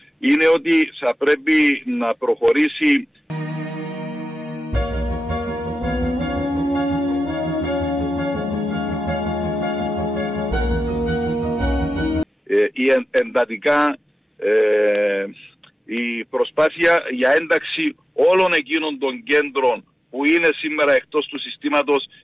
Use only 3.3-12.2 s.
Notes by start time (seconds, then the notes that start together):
Already playing: D#3 F#3 A#3 D#4 A#4 D#5
4.73 D#2 F3 A#3 C#4 F4 C#5 F5, taiko
4.91 D#2 C#5 F5
5.09 D#2 A#4 C#5
5.27 D#2 C#5 F5
5.46 D#2 C#5 F5
5.65 D#2 A#4 C#5
5.80 D#2 B3 C#5 F5, taiko
6.00 D#2 C#5 F5
6.17 D#2 C#4 C#5 F5
6.36 D#2 C#5 F5
6.54 D#2 A#4 C#5
6.72 D#2 C#5 F5
6.90 D#2 C#5 F5
7.08 D#2 A#4 C#5
7.26 D#2 D#4 C#5 F5
7.44 D#2 C#5 F5
7.61 D#2 C#4 C#5 F5
7.80 D#2 C#5 F5
7.98 D#2 G#4 C#5
8.16 D#2 C#5 F5
8.34 D#2 G#3 C#5 F5
8.51 D#2 G#4 C#5
8.70 D#2 C#5 F5
8.88 D#2 C#5 F5
9.06 D#2 C#5 F5
9.24 D#2 C#5 F5
9.42 D#2 G#4 C#5
9.60 D#2 C#5 F5
9.78 D#2 C#5 F5
9.97 D#2 G#4 C#5
10.15 D#2 C#5 F5
10.32 D#2 C#5 F5
10.51 D#2 F#3 A#3 A#4 D#5 F#5, taiko
10.69 D#2 A#4 F#5
10.87 D#2 F#4 D#5
11.05 D#2 A#4 F#5
11.23 D#2 A#4 F#5
11.41 D#2 F#4 D#5
11.58 D#2 C#4 A#4 F#5, taiko
11.77 D#2 A#4 F#5
11.95 D#2 D#4 A#4 F#5
12.14 D#2 A#4 F#5